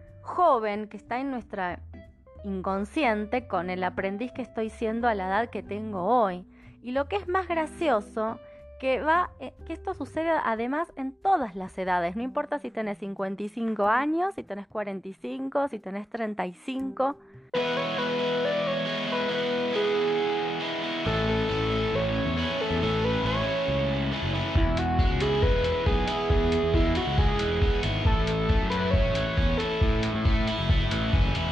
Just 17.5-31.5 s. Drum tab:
HH |--------|--------|--------|--------|
BD |--------|--------|--------|--------|

HH |-x-x-x-x|-x-x-x-x|-x-x-x-x|-x-x-x-x|
BD |o-o-o-o-|o-o-o-o-|o-o-o-o-|o-o-o-o-|